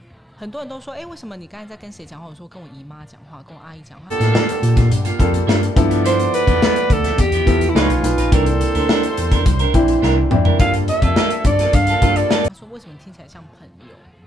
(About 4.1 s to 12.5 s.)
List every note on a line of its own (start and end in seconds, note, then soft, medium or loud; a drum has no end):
4.10 5.44 D3 medium
4.10 5.19 G3 medium
4.10 5.20 A#3 medium
4.10 5.44 A#3 medium
4.10 5.20 F4 medium
4.10 5.44 G4 medium
4.10 5.78 G4 medium
4.10 4.92 A4 medium
4.10 5.20 A4 medium
4.19 4.30 A2 medium
4.19 4.32 A#3 medium
4.19 4.31 F4 medium
4.19 4.31 A4 medium
4.19 snare soft
4.19 closed hi-hat soft
4.33 4.49 A#3 medium
4.33 4.47 F4 medium
4.33 4.46 A4 medium
4.33 snare loud
4.47 muted clean electric guitar stroke soft
4.47 closed hi-hat medium
4.62 4.91 A#2 medium
4.62 muted clean electric guitar stroke soft
4.62 closed hi-hat medium
4.76 4.89 A#3 soft
4.76 4.88 F4 soft
4.76 4.88 A4 soft
4.76 kick medium
4.76 snare soft
4.76 closed hi-hat soft
4.90 5.11 G2 medium
4.90 muted clean electric guitar stroke soft
4.90 closed hi-hat medium
5.05 5.18 A#3 medium
5.05 5.18 F4 medium
5.05 5.19 A4 medium
5.05 closed hi-hat soft
5.19 5.39 F2 medium
5.19 5.70 G3 medium
5.19 5.31 A#3 medium
5.19 5.70 A#3 medium
5.19 5.31 F4 medium
5.19 5.70 F4 medium
5.19 5.32 A4 medium
5.19 5.70 A4 medium
5.19 kick medium
5.19 closed hi-hat medium
5.33 muted clean electric guitar stroke soft
5.33 closed hi-hat soft
5.47 5.68 G2 medium
5.47 5.63 A#3 medium
5.47 5.61 F4 medium
5.47 5.61 A4 medium
5.47 snare medium
5.62 muted clean electric guitar stroke soft
5.62 closed hi-hat soft
5.76 6.26 G2 medium
5.76 6.77 F3 medium
5.76 7.43 B3 medium
5.76 6.77 B3 medium
5.76 6.77 E4 medium
5.76 7.43 A4 medium
5.76 6.77 A4 medium
5.76 7.43 D5 medium
5.76 muted clean electric guitar stroke soft
5.76 kick loud
5.76 closed hi-hat medium
5.90 6.03 F3 soft
5.90 6.02 B3 soft
5.90 6.02 E4 medium
5.90 closed hi-hat medium
6.04 6.20 F3 medium
6.04 6.18 B3 medium
6.04 6.17 E4 medium
6.04 6.36 C5 loud
6.04 closed hi-hat medium
6.19 muted clean electric guitar stroke soft
6.19 closed hi-hat soft
6.33 6.94 B4 medium
6.33 muted clean electric guitar stroke soft
6.33 closed hi-hat medium
6.47 6.57 E2 medium
6.47 6.60 F3 soft
6.47 6.59 B3 soft
6.47 6.59 E4 medium
6.47 kick medium
6.47 closed hi-hat soft
6.61 6.77 F3 medium
6.61 6.76 B3 medium
6.61 6.75 E4 medium
6.61 snare loud
6.76 muted clean electric guitar stroke soft
6.76 closed hi-hat medium
6.90 7.10 D2 medium
6.90 7.22 A4 medium
6.90 muted clean electric guitar stroke soft
6.90 kick medium
6.90 closed hi-hat medium
7.04 7.17 F3 soft
7.04 7.16 B3 medium
7.04 7.16 E4 medium
7.04 snare soft
7.04 closed hi-hat medium
7.18 7.38 E2 medium
7.18 7.71 G4 medium
7.18 muted clean electric guitar stroke soft
7.18 kick medium
7.18 closed hi-hat medium
7.32 7.46 F3 medium
7.32 7.47 B3 medium
7.32 7.47 E4 medium
7.32 closed hi-hat soft
7.46 7.67 E2 medium
7.46 7.73 F3 medium
7.46 7.59 F3 medium
7.46 7.75 B3 medium
7.46 7.59 B3 medium
7.46 7.75 E4 medium
7.46 7.59 E4 medium
7.46 7.76 A4 medium
7.46 kick medium
7.46 closed hi-hat medium
7.61 muted clean electric guitar stroke soft
7.61 closed hi-hat soft
7.69 7.78 E4 medium
7.75 7.85 C#2 medium
7.75 8.00 F3 medium
7.75 8.03 G#3 medium
7.75 8.00 C#4 medium
7.75 7.90 D#4 medium
7.75 8.01 D#4 medium
7.75 8.03 F4 medium
7.75 7.89 F4 medium
7.75 8.33 F4 medium
7.75 8.01 B4 medium
7.75 7.88 B4 medium
7.75 8.03 C#5 medium
7.75 snare medium
7.89 7.99 B1 medium
7.89 muted clean electric guitar stroke soft
7.89 closed hi-hat soft
8.03 8.14 B1 medium
8.03 8.29 F3 medium
8.03 8.29 C#4 medium
8.03 8.29 D#4 medium
8.03 8.29 B4 medium
8.03 muted clean electric guitar stroke soft
8.03 closed hi-hat medium
8.18 8.28 A#1 medium
8.18 8.30 D#4 soft
8.18 8.30 F4 medium
8.18 8.30 B4 medium
8.18 closed hi-hat medium
8.31 8.62 C2 medium
8.31 9.32 E3 medium
8.31 10.28 G3 medium
8.31 9.33 A#3 medium
8.31 9.33 C4 medium
8.31 9.33 D4 medium
8.31 8.47 D4 medium
8.31 10.27 E4 medium
8.31 8.47 E4 medium
8.31 9.43 A4 medium
8.31 8.46 A#4 medium
8.31 10.27 C5 medium
8.31 kick loud
8.31 closed hi-hat medium
8.46 muted clean electric guitar stroke soft
8.46 closed hi-hat medium
8.61 muted clean electric guitar stroke soft
8.61 closed hi-hat medium
8.75 8.85 D2 medium
8.75 8.87 D4 soft
8.75 8.87 E4 soft
8.75 8.87 A#4 medium
8.75 closed hi-hat soft
8.89 9.04 D4 medium
8.89 9.03 E4 medium
8.89 9.02 A#4 medium
8.89 snare loud
9.03 muted clean electric guitar stroke soft
9.03 closed hi-hat soft
9.17 9.46 E2 medium
9.17 muted clean electric guitar stroke soft
9.17 closed hi-hat medium
9.32 9.44 D4 soft
9.32 9.44 E4 soft
9.32 9.43 A#4 medium
9.32 kick medium
9.32 snare soft
9.32 closed hi-hat soft
9.46 9.66 C2 medium
9.46 muted clean electric guitar stroke soft
9.46 kick medium
9.46 closed hi-hat medium
9.59 9.73 D4 medium
9.59 9.74 E4 medium
9.59 9.74 A#4 medium
9.59 closed hi-hat soft
9.74 9.94 A#1 medium
9.74 10.24 E3 medium
9.74 10.25 C4 medium
9.74 10.25 D4 medium
9.74 10.25 E4 medium
9.74 muted clean electric guitar stroke soft
9.74 kick medium
9.74 closed hi-hat medium
9.88 muted clean electric guitar stroke soft
9.88 closed hi-hat soft
10.02 10.23 C2 medium
10.02 10.18 D4 medium
10.02 10.16 E4 medium
10.02 10.16 A#4 medium
10.02 snare soft
10.17 muted clean electric guitar stroke soft
10.30 10.51 F2 medium
10.30 10.56 E3 medium
10.30 10.56 C4 medium
10.30 10.56 D4 medium
10.30 10.57 E4 medium
10.30 muted clean electric guitar stroke soft
10.30 mid tom medium
10.45 10.58 D4 soft
10.45 10.57 E4 soft
10.45 10.57 A#4 medium
10.45 floor tom medium
10.59 10.90 G2 medium
10.59 12.48 F3 medium
10.59 11.60 G3 medium
10.59 10.74 A#3 medium
10.59 11.60 A#3 medium
10.59 12.48 D4 medium
10.59 10.73 F4 medium
10.59 11.61 F4 medium
10.59 12.48 A4 medium
10.59 10.72 A4 medium
10.59 11.61 A4 medium
10.59 10.73 F5 loud
10.59 kick loud
10.59 closed hi-hat medium
10.74 muted clean electric guitar stroke soft
10.74 closed hi-hat soft
10.88 11.41 E5 loud
10.88 muted clean electric guitar stroke soft
10.88 closed hi-hat medium
11.02 11.12 F2 medium
11.02 11.15 A#3 soft
11.02 11.14 F4 medium
11.02 11.14 A4 medium
11.02 kick medium
11.02 closed hi-hat soft
11.16 11.31 A#3 medium
11.16 11.30 F4 medium
11.16 11.29 A4 medium
11.16 snare loud
11.30 muted clean electric guitar stroke soft
11.30 closed hi-hat medium
11.45 11.65 G2 medium
11.45 11.76 D5 medium
11.45 muted clean electric guitar stroke soft
11.45 kick medium
11.45 closed hi-hat medium
11.59 11.72 A#3 soft
11.59 11.71 F4 soft
11.59 11.71 A4 medium
11.59 snare soft
11.59 closed hi-hat medium
11.73 11.93 G2 medium
11.73 12.18 F5 medium
11.73 muted clean electric guitar stroke soft
11.73 kick medium
11.73 closed hi-hat medium
11.87 12.01 A#3 medium
11.87 12.01 F4 medium
11.87 12.02 A4 medium
11.87 closed hi-hat medium
12.01 12.22 G2 medium
12.01 12.48 G3 medium
12.01 12.48 A#3 medium
12.01 12.14 A#3 medium
12.01 12.48 F4 medium
12.01 12.14 F4 medium
12.01 12.48 A4 medium
12.01 12.14 A4 medium
12.01 kick medium
12.01 closed hi-hat medium
12.16 12.48 D5 medium
12.16 muted clean electric guitar stroke soft
12.16 closed hi-hat soft
12.30 12.45 A#3 medium
12.30 12.44 F4 medium
12.30 12.44 A4 medium
12.30 snare medium
12.45 12.48 F2 medium
12.45 muted clean electric guitar stroke soft
12.45 closed hi-hat soft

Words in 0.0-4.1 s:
很多人都说，哎、为什么你刚才在跟谁讲话？我说跟我姨妈讲话，跟我阿姨讲话。